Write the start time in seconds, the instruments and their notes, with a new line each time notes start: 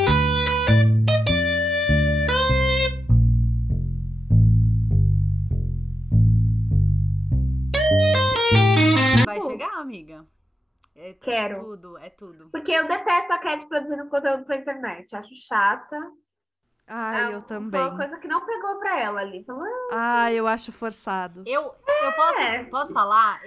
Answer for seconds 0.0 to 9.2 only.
Already playing: overdriven electric guitar G4
0.07 fingered electric bass D2, overdriven electric guitar B4
0.47 overdriven electric guitar B4
0.68 fingered electric bass A2, overdriven electric guitar D5
1.08 overdriven electric guitar D#5
1.27 fingered electric bass F2, overdriven electric guitar D5
1.89 fingered electric bass D2
2.29 overdriven electric guitar C5
2.49 fingered electric bass C2
3.09 fingered electric bass A#1
3.70 fingered electric bass F1
4.30 fingered electric bass A1
4.91 fingered electric bass G1
5.51 fingered electric bass F1
6.12 fingered electric bass A1
6.71 fingered electric bass G1
7.32 fingered electric bass C2
7.74 overdriven electric guitar D#5
7.91 fingered electric bass G2
8.15 overdriven electric guitar C5
8.32 muted fingered electric bass stroke
8.36 overdriven electric guitar A#4
8.52 fingered electric bass A2, overdriven electric guitar G4
8.77 overdriven electric guitar D#4
8.97 overdriven electric guitar C4
9.13 fingered electric bass A#2, overdriven electric guitar C4